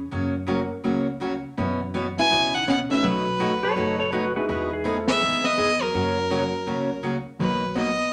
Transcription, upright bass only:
0, 0, Header, 1, 2, 480
1, 0, Start_track
1, 0, Key_signature, 5, "major"
1, 0, Tempo, 364078
1, 157, Time_signature, 4, 2, 24, 8
1, 10717, End_track
2, 0, Start_track
2, 0, Title_t, "Upright bass"
2, 0, Program_c, 0, 32
2, 162, Note_on_c, 0, 42, 93
2, 927, Note_off_c, 0, 42, 0
2, 1123, Note_on_c, 0, 37, 76
2, 1888, Note_off_c, 0, 37, 0
2, 2081, Note_on_c, 0, 42, 93
2, 2847, Note_off_c, 0, 42, 0
2, 3034, Note_on_c, 0, 37, 74
2, 3802, Note_off_c, 0, 37, 0
2, 3990, Note_on_c, 0, 35, 100
2, 4760, Note_off_c, 0, 35, 0
2, 4953, Note_on_c, 0, 30, 80
2, 5721, Note_off_c, 0, 30, 0
2, 5920, Note_on_c, 0, 40, 99
2, 6685, Note_off_c, 0, 40, 0
2, 6878, Note_on_c, 0, 39, 83
2, 7284, Note_off_c, 0, 39, 0
2, 7352, Note_on_c, 0, 40, 86
2, 7760, Note_off_c, 0, 40, 0
2, 7833, Note_on_c, 0, 42, 89
2, 8602, Note_off_c, 0, 42, 0
2, 8792, Note_on_c, 0, 37, 76
2, 9562, Note_off_c, 0, 37, 0
2, 9752, Note_on_c, 0, 35, 86
2, 10524, Note_off_c, 0, 35, 0
2, 10717, End_track
0, 0, End_of_file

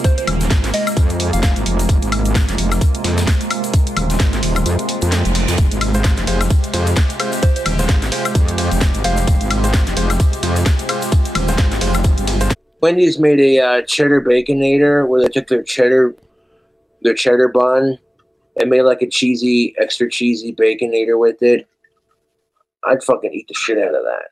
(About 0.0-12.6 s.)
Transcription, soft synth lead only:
0, 0, Header, 1, 2, 480
1, 0, Start_track
1, 0, Key_signature, -4, "minor"
1, 0, Tempo, 461538
1, 46, Time_signature, 4, 2, 24, 8
1, 13056, End_track
2, 0, Start_track
2, 0, Title_t, "Soft synth lead"
2, 0, Program_c, 0, 80
2, 45, Note_on_c, 0, 72, 90
2, 134, Note_off_c, 0, 72, 0
2, 184, Note_on_c, 0, 72, 78
2, 249, Note_off_c, 0, 72, 0
2, 767, Note_on_c, 0, 75, 94
2, 928, Note_off_c, 0, 75, 0
2, 1385, Note_on_c, 0, 77, 92
2, 1449, Note_off_c, 0, 77, 0
2, 1484, Note_on_c, 0, 77, 81
2, 1574, Note_off_c, 0, 77, 0
2, 7724, Note_on_c, 0, 72, 90
2, 7813, Note_off_c, 0, 72, 0
2, 7865, Note_on_c, 0, 72, 76
2, 7929, Note_off_c, 0, 72, 0
2, 9404, Note_on_c, 0, 77, 97
2, 9885, Note_off_c, 0, 77, 0
2, 13056, End_track
0, 0, End_of_file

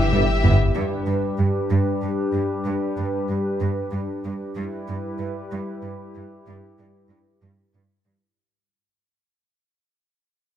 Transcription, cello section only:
0, 0, Header, 1, 2, 480
1, 0, Start_track
1, 0, Key_signature, 1, "minor"
1, 0, Tempo, 634921
1, 573, Time_signature, 6, 3, 24, 8
1, 7986, End_track
2, 0, Start_track
2, 0, Title_t, "Cello section"
2, 0, Program_c, 0, 48
2, 94, Note_on_c, 0, 43, 30
2, 154, Note_off_c, 0, 43, 0
2, 332, Note_on_c, 0, 43, 29
2, 393, Note_off_c, 0, 43, 0
2, 572, Note_on_c, 0, 43, 52
2, 633, Note_off_c, 0, 43, 0
2, 808, Note_on_c, 0, 43, 37
2, 869, Note_off_c, 0, 43, 0
2, 1051, Note_on_c, 0, 43, 37
2, 1112, Note_off_c, 0, 43, 0
2, 1291, Note_on_c, 0, 43, 54
2, 1351, Note_off_c, 0, 43, 0
2, 1533, Note_on_c, 0, 43, 34
2, 1593, Note_off_c, 0, 43, 0
2, 1770, Note_on_c, 0, 43, 35
2, 1830, Note_off_c, 0, 43, 0
2, 2008, Note_on_c, 0, 43, 48
2, 2069, Note_off_c, 0, 43, 0
2, 2250, Note_on_c, 0, 43, 35
2, 2310, Note_off_c, 0, 43, 0
2, 2489, Note_on_c, 0, 43, 36
2, 2549, Note_off_c, 0, 43, 0
2, 2727, Note_on_c, 0, 43, 53
2, 2788, Note_off_c, 0, 43, 0
2, 2966, Note_on_c, 0, 43, 37
2, 3026, Note_off_c, 0, 43, 0
2, 3210, Note_on_c, 0, 43, 35
2, 3270, Note_off_c, 0, 43, 0
2, 3449, Note_on_c, 0, 43, 53
2, 3509, Note_off_c, 0, 43, 0
2, 3691, Note_on_c, 0, 43, 40
2, 3751, Note_off_c, 0, 43, 0
2, 3931, Note_on_c, 0, 43, 37
2, 3991, Note_off_c, 0, 43, 0
2, 4171, Note_on_c, 0, 43, 61
2, 4232, Note_off_c, 0, 43, 0
2, 4411, Note_on_c, 0, 43, 38
2, 4471, Note_off_c, 0, 43, 0
2, 4654, Note_on_c, 0, 43, 38
2, 4715, Note_off_c, 0, 43, 0
2, 4892, Note_on_c, 0, 43, 56
2, 4952, Note_off_c, 0, 43, 0
2, 5131, Note_on_c, 0, 43, 40
2, 5191, Note_off_c, 0, 43, 0
2, 5368, Note_on_c, 0, 43, 36
2, 5428, Note_off_c, 0, 43, 0
2, 5609, Note_on_c, 0, 43, 49
2, 5670, Note_off_c, 0, 43, 0
2, 5851, Note_on_c, 0, 43, 35
2, 5911, Note_off_c, 0, 43, 0
2, 6090, Note_on_c, 0, 43, 30
2, 6151, Note_off_c, 0, 43, 0
2, 7986, End_track
0, 0, End_of_file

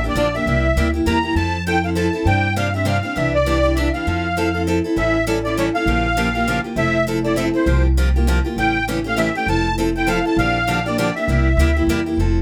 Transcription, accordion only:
0, 0, Header, 1, 2, 480
1, 0, Start_track
1, 0, Key_signature, -1, "major"
1, 0, Tempo, 300601
1, 730, Time_signature, 3, 2, 24, 8
1, 19823, End_track
2, 0, Start_track
2, 0, Title_t, "Accordion"
2, 0, Program_c, 0, 21
2, 125, Note_on_c, 0, 74, 85
2, 564, Note_on_c, 0, 76, 89
2, 565, Note_off_c, 0, 74, 0
2, 1445, Note_off_c, 0, 76, 0
2, 1707, Note_on_c, 0, 82, 96
2, 2145, Note_off_c, 0, 82, 0
2, 2177, Note_on_c, 0, 81, 103
2, 2620, Note_off_c, 0, 81, 0
2, 2666, Note_on_c, 0, 79, 98
2, 2947, Note_on_c, 0, 77, 81
2, 2951, Note_off_c, 0, 79, 0
2, 3032, Note_off_c, 0, 77, 0
2, 3145, Note_on_c, 0, 81, 82
2, 3623, Note_on_c, 0, 79, 96
2, 3632, Note_off_c, 0, 81, 0
2, 4063, Note_off_c, 0, 79, 0
2, 4108, Note_on_c, 0, 77, 89
2, 4364, Note_off_c, 0, 77, 0
2, 4393, Note_on_c, 0, 76, 74
2, 4566, Note_off_c, 0, 76, 0
2, 4584, Note_on_c, 0, 77, 76
2, 5044, Note_on_c, 0, 76, 89
2, 5071, Note_off_c, 0, 77, 0
2, 5311, Note_off_c, 0, 76, 0
2, 5342, Note_on_c, 0, 74, 99
2, 5992, Note_on_c, 0, 76, 79
2, 6033, Note_off_c, 0, 74, 0
2, 6264, Note_off_c, 0, 76, 0
2, 6291, Note_on_c, 0, 77, 79
2, 7383, Note_off_c, 0, 77, 0
2, 7945, Note_on_c, 0, 76, 100
2, 8383, Note_off_c, 0, 76, 0
2, 8690, Note_on_c, 0, 74, 90
2, 8892, Note_off_c, 0, 74, 0
2, 8915, Note_on_c, 0, 73, 79
2, 9037, Note_off_c, 0, 73, 0
2, 9180, Note_on_c, 0, 77, 101
2, 10550, Note_off_c, 0, 77, 0
2, 10824, Note_on_c, 0, 76, 109
2, 11261, Note_off_c, 0, 76, 0
2, 11572, Note_on_c, 0, 74, 77
2, 11752, Note_off_c, 0, 74, 0
2, 11762, Note_on_c, 0, 76, 86
2, 11891, Note_off_c, 0, 76, 0
2, 12060, Note_on_c, 0, 72, 73
2, 12501, Note_off_c, 0, 72, 0
2, 13708, Note_on_c, 0, 79, 97
2, 14143, Note_off_c, 0, 79, 0
2, 14498, Note_on_c, 0, 77, 92
2, 14656, Note_off_c, 0, 77, 0
2, 14656, Note_on_c, 0, 76, 91
2, 14942, Note_off_c, 0, 76, 0
2, 14959, Note_on_c, 0, 79, 77
2, 15144, Note_off_c, 0, 79, 0
2, 15156, Note_on_c, 0, 81, 107
2, 15587, Note_off_c, 0, 81, 0
2, 15921, Note_on_c, 0, 79, 82
2, 16105, Note_off_c, 0, 79, 0
2, 16106, Note_on_c, 0, 77, 86
2, 16360, Note_off_c, 0, 77, 0
2, 16386, Note_on_c, 0, 81, 80
2, 16560, Note_off_c, 0, 81, 0
2, 16578, Note_on_c, 0, 77, 103
2, 17355, Note_on_c, 0, 74, 80
2, 17359, Note_off_c, 0, 77, 0
2, 17519, Note_off_c, 0, 74, 0
2, 17543, Note_on_c, 0, 74, 76
2, 17800, Note_off_c, 0, 74, 0
2, 17808, Note_on_c, 0, 76, 79
2, 18902, Note_off_c, 0, 76, 0
2, 19823, End_track
0, 0, End_of_file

